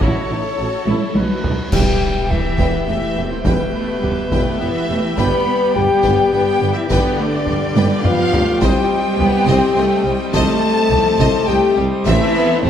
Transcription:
0.00 double bass section A1, tuba A1, french horn section A3 E4, viola section E4 A4, cello section F#4, trumpet C#5, violin section C#5 A5, taiko
0.29 tuba A1, double bass section A1, viola section D#4, cello section E4
0.57 tuba A1, double bass section A1, viola section E4, cello section F#4
0.85 tuba A1, double bass section A1, cello section E4, viola section E4, taiko high
1.14 double bass section B1, tuba B1, viola section C#4 F#4, cello section D#4, french horn section D#4, violin section B4, trumpet B4, taiko high
1.42 tuba B1, double bass section B1, viola section D#4, taiko low
1.71 tuba E1, double bass section E2, cello section G3, pipe organ B3 G4 E5 G5, french horn section G4, violin section B4 G5, flute G5, concert bass drum, taiko, crash
2.29 tuba E1, double bass section E2, cello section E3, viola section G3, french horn section E4, violin section G4 E5, flute E5, taiko low
2.58 tuba E1, double bass section E2, viola section B3, violin section B4 G5, taiko
2.87 tuba E1, double bass section E2, cello section E3, viola section A3, french horn section E4, violin section B4 E5 G5, flute E5
3.16 tuba E1, double bass section E2, violin section G4 E5
3.30 cello section C3, french horn section C4, violin section C5, flute C5
3.44 tuba E1, double bass section E2, cello section B2, viola section G3, french horn section B3, violin section B4 G5, flute B4, taiko
3.73 viola section A3
4.01 tuba E1, double bass section E2, viola section G3, violin section G4 E5, taiko low
4.31 tuba E1, double bass section E2, viola section A3, violin section B4 G5, taiko
4.59 tuba E1, double bass section E2, cello section E3, viola section B3, french horn section E4, violin section B4 E5 G5, flute E5
4.88 tuba E1, double bass section E2, viola section A3, violin section G4 E5
5.16 tuba G1, double bass section G2, viola section G3, pipe organ B3 G4 D5 G5, cello section B3, violin section B4 G5 B5, french horn section B4, flute B5, taiko
5.74 tuba G1, double bass section G2, cello section G3, viola section B3, violin section G4 D5 G5, french horn section G4, flute G5, taiko low
6.03 tuba G1, double bass section G2, violin section B4 G5, taiko
6.32 tuba G1, double bass section G2, cello section G3, french horn section G4, violin section B4 G5, flute G5
6.60 tuba G1, double bass section G2, violin section G4 D5
6.75 cello section E3, french horn section E4, violin section E5, flute E5
6.89 tuba G1, double bass section G2, cello section D3, viola section B3, french horn section D4, violin section B4 D5 G5, flute D5, taiko
7.19 viola section A3
7.46 tuba G1, double bass section G2, viola section G3, violin section G4 D5, taiko low
7.74 tuba G1, double bass section G2, violin section B4 G5, taiko high
8.03 tuba G1, double bass section G2, cello section F3, viola section B3, french horn section F4, violin section B4 F5 G5, flute F5, taiko low-mid
8.31 tuba G1, double bass section G2, viola section A3, violin section G4 D5, taiko low
8.60 double bass section C2, tuba C2, cello section G3, viola section G3, pipe organ C4 G4 C5 D#5, french horn section G4, violin section C5 D#5 G5, flute G5, taiko
9.18 double bass section C2, tuba C2, viola section B3, violin section G4 C5, taiko low
9.47 tuba C2, double bass section C2, viola section C4, violin section C5 D#5, taiko
9.75 tuba C2, double bass section C2, viola section A3, violin section C5 D#5
10.05 double bass section C2, tuba C2, viola section G3, violin section G4 C5
10.33 tuba C2, double bass section C2, cello section A3, french horn section A4, violin section C5 D#5 A5, flute A5, taiko
10.90 double bass section C2, tuba C2, viola section F3, violin section G4 C5, taiko low
11.19 double bass section C2, tuba C2, viola section G3, violin section C5 D#5, taiko
11.47 double bass section C2, tuba C2, cello section G3, viola section A3, french horn section G4, violin section C5 D#5 G5, flute G5
11.77 double bass section C2, tuba C2, viola section G3, violin section G4 C5
12.05 double bass section A1, tuba A1, cello section E3, viola section A3, french horn section E4, pipe organ A4 E5, violin section C5 E5, flute E5, taiko
12.35 viola section B3
12.62 double bass section A1, tuba A1, cello section C3, viola section A3, french horn section C4, violin section A4 C5, flute C5, taiko low

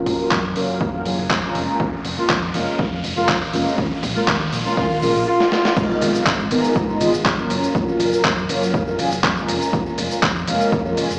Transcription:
Already playing: analog polysynth F#3 A#3 C#4 F4 A#4, riser
0.06 fingered electric bass F#1, kick, open hi-hat, shaker
0.19 analog polysynth F#3 A#3 C#4 F4 A#4, muted fingered electric bass stroke, shaker
0.31 fingered electric bass F#2, kick, clap
0.55 fingered electric bass F#1, analog polysynth F#3 A#3 C#4 F4 A#4, open hi-hat, shaker
0.69 shaker
0.81 fingered electric bass F#2, kick, shaker
0.94 analog polysynth F#3 A#3 C#4 F4 A#4
1.05 fingered electric bass F#1, analog polysynth F#3 A#3 C#4 F4 G#4, open hi-hat, shaker
1.19 fingered electric bass F#1, shaker
1.30 fingered electric bass F#2, kick, clap
1.43 analog polysynth G#3 A#3 C#4 F4 A#4
1.55 fingered electric bass F1, open hi-hat, shaker
1.68 shaker
1.80 fingered electric bass F2, kick, shaker
2.05 fingered electric bass F1, open hi-hat, shaker
2.17 analog polysynth G#3 A#3 C#4 F4 A#4, horn section F4, muted fingered electric bass stroke, shaker
2.29 fingered electric bass F2, kick, clap
2.54 fingered electric bass F1, analog polysynth G#3 A#3 C#4 F4 A#4, open hi-hat, shaker
2.68 shaker
2.79 fingered electric bass F2, kick, shaker
3.04 fingered electric bass F1, open hi-hat, shaker
3.17 fingered electric bass F1, analog polysynth G#3 A#3 C#4 F4 A#4, horn section F4, shaker
3.29 fingered electric bass F2, kick, clap
3.53 fingered electric bass F1, analog polysynth G#3 A#3 C#4 F4 A#4, open hi-hat, shaker
3.67 shaker
3.78 fingered electric bass D#2, kick, shaker
3.91 muted fingered electric bass stroke
4.03 fingered electric bass A#1, kick, open hi-hat, shaker
4.16 analog polysynth G#3 A#3 C#4 F4 A#4, horn section F4, muted fingered electric bass stroke, shaker
4.27 fingered electric bass D#2, kick, clap, shaker
4.53 fingered electric bass A#1, open hi-hat, shaker
4.65 analog polysynth G#3 A#3 C#4 F4 A#4, horn section F4, shaker
4.77 fingered electric bass D#2, analog polysynth G#3 A#3 C#4 F4 A#4, horn section F4, kick, shaker
5.02 fingered electric bass A#1, analog polysynth G#3 A#3 C#4 F4 A#4, horn section F4, open hi-hat, shaker
5.15 fingered electric bass A#1, shaker
5.27 horn section F4
5.40 snare
5.52 horn section F4, snare
5.65 snare
5.76 fingered electric bass G#2, analog polysynth G#3 B3 D#4 F4 A#4, kick, crash, impact, shaker
5.91 shaker
6.01 fingered electric bass G#1, open hi-hat, ride, shaker
6.14 analog polysynth G#3 B3 D#4 F4 A#4, muted fingered electric bass stroke, shaker
6.26 fingered electric bass G#2, kick, clap, shaker
6.39 shaker
6.51 fingered electric bass G#1, analog polysynth G#3 B3 D#4 F4 A#4, open hi-hat, ride, shaker
6.64 shaker
6.75 fingered electric bass G#2, kick, shaker
6.89 analog polysynth G#3 B3 D#4 F4 A#4, shaker
7.00 fingered electric bass G#1, analog polysynth G#3 B3 D#4 F4 G#4, open hi-hat, ride, shaker
7.14 fingered electric bass G#1, shaker
7.25 fingered electric bass G#2, kick, clap, shaker
7.38 analog polysynth F#3 A#3 C#4 F4 A#4, shaker
7.50 fingered electric bass F#1, open hi-hat, ride, shaker
7.63 shaker
7.75 fingered electric bass F#2, kick, shaker
7.88 muted fingered electric bass stroke, shaker
7.99 fingered electric bass F#1, open hi-hat, ride, shaker
8.12 analog polysynth F#3 A#3 C#4 F4 A#4, muted fingered electric bass stroke, shaker
8.24 fingered electric bass F#2, kick, clap, shaker
8.37 shaker
8.49 fingered electric bass F#1, analog polysynth F#3 A#3 C#4 F4 A#4, open hi-hat, ride, shaker
8.63 shaker
8.74 fingered electric bass F#2, kick, shaker
8.87 analog polysynth F#3 A#3 C#4 F4 A#4, shaker
8.98 fingered electric bass F#1, analog polysynth F#3 A#3 C#4 F4 G#4, open hi-hat, ride, shaker
9.11 fingered electric bass F#1, shaker
9.24 fingered electric bass F#2, kick, clap, shaker
9.36 analog polysynth G#3 A#3 C#4 F4 A#4, shaker
9.48 fingered electric bass F1, open hi-hat, ride, shaker
9.62 shaker
9.73 fingered electric bass F2, kick, shaker
9.86 shaker
9.98 fingered electric bass F1, open hi-hat, ride, shaker
10.11 analog polysynth G#3 A#3 C#4 F4 A#4, muted fingered electric bass stroke, shaker
10.23 fingered electric bass F2, kick, clap, shaker
10.36 shaker
10.47 fingered electric bass F1, analog polysynth G#3 A#3 C#4 F4 A#4, open hi-hat, ride, shaker
10.61 shaker
10.72 fingered electric bass F2, kick, shaker
10.85 analog polysynth G#3 A#3 C#4 F4 A#4, shaker
10.97 fingered electric bass F1, analog polysynth G#3 A#3 C#4 F4 G#4, open hi-hat, ride, shaker
11.10 fingered electric bass F1, shaker

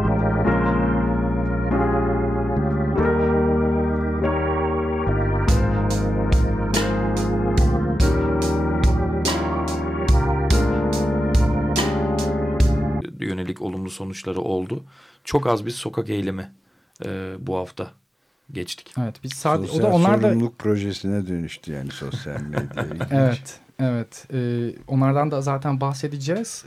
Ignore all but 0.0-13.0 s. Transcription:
Already playing: grand piano G#3 D#4 F4 G4, tonewheel organ G#3 D#4 G4
0.05 fingered electric bass A1, tonewheel organ C#4 F4 A#4
0.45 fingered electric bass A#1, grand piano A#2 G#3 C#4 F4 A#4, tonewheel organ C#3 G#3 C5
1.71 grand piano G#3 C#4 F4 G4, tonewheel organ C#4 F4 G#4
1.80 grand piano G#4
2.56 fingered electric bass D2, tonewheel organ G4
2.95 fingered electric bass D#2, grand piano D#3 G3 A#3 D#4 A4, tonewheel organ D#3 G3 A#3 D#4 G4 A#4
3.05 grand piano A#4
4.22 grand piano G3 A#3 D#4 C#5, tonewheel organ G4 A#4 C#5
5.07 fingered electric bass G1, tonewheel organ D#4 F4 A#4
5.47 fingered electric bass G#1, grand piano G#2 G#3 D#4 F4 B4, tonewheel organ F3 A#3 C4, kick, closed hi-hat
5.57 grand piano C5
5.90 closed hi-hat
6.32 kick, closed hi-hat
6.73 grand piano G#3 D#4 F4 A#4, tonewheel organ C4, cross-stick, closed hi-hat
6.77 tonewheel organ F4 G#4
6.82 grand piano C5
7.16 closed hi-hat
7.57 fingered electric bass D2, tonewheel organ G4, kick, closed hi-hat
8.00 fingered electric bass D#2, grand piano D#3 F#3 C#4 D#4 A#4, tonewheel organ F3 G3 C#4 G4 A#4, kick, closed hi-hat
8.06 grand piano G3
8.42 closed hi-hat
8.83 kick, closed hi-hat
9.25 grand piano G3 C#4 D#4 E4, tonewheel organ G4 A#4 C#5, cross-stick, closed hi-hat
9.34 grand piano F4
9.67 tonewheel organ F3 G3 C#4, closed hi-hat
10.08 fingered electric bass C#2, tonewheel organ F4 A#4, kick, closed hi-hat
10.50 fingered electric bass D2, tonewheel organ D3 G#3 C4, grand piano D3 G#3 C#4 F4 A#4, kick, closed hi-hat
10.58 grand piano D4
10.93 closed hi-hat
11.34 kick, closed hi-hat
11.76 grand piano G#3 C#4 F4 G4, tonewheel organ F4 G#4, cross-stick, closed hi-hat
11.84 grand piano D4
12.18 tonewheel organ D3 G#3 C4, closed hi-hat
12.60 fingered electric bass D2, kick, closed hi-hat

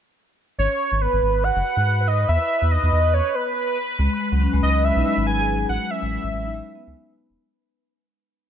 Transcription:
0.58 analog synth bass G#1, synth texture B4, soft synth lead C#5
0.92 analog synth bass G#1
1.01 soft synth lead B4
1.13 analog synth bass G#1
1.22 analog synth bass G#1
1.44 soft synth lead F#5
1.56 analog synth bass F#1
1.77 analog synth bass G#2
2.07 soft synth lead D#5
2.29 analog synth bass E2, soft synth lead E5
2.62 analog synth bass E2
2.71 soft synth lead D#5
2.83 analog synth bass E2
2.92 analog synth bass E2
3.14 soft synth lead C#5
3.35 soft synth lead B4
3.99 analog synth bass C#2, vibraphone G#3
4.20 vibraphone G#3
4.32 analog synth bass C#2, vibraphone F#3
4.42 vibraphone C#4
4.53 analog synth bass C#2, vibraphone G#3
4.63 analog synth bass C#2, soft synth lead D#5
4.75 vibraphone G#3
4.84 vibraphone G#3, soft synth lead E5
4.96 analog synth bass B1, vibraphone D#4
5.05 vibraphone G#3
5.17 analog synth bass G#1
5.27 vibraphone F#3, soft synth lead G#5
5.38 vibraphone G#4
5.48 vibraphone G#3
5.69 analog synth bass A1, vibraphone G#3, soft synth lead F#5
5.81 vibraphone F#3
5.90 vibraphone C#4, soft synth lead E5
6.02 analog synth bass A1, vibraphone G#3
6.23 analog synth bass A1, vibraphone G#3
6.33 analog synth bass A1, vibraphone G#3
6.45 vibraphone D#4
6.54 vibraphone G#3
6.75 vibraphone B3
6.87 analog synth bass C#2, vibraphone G#3
6.97 vibraphone D#4
7.18 vibraphone B3
7.30 analog synth bass E1, vibraphone G#3

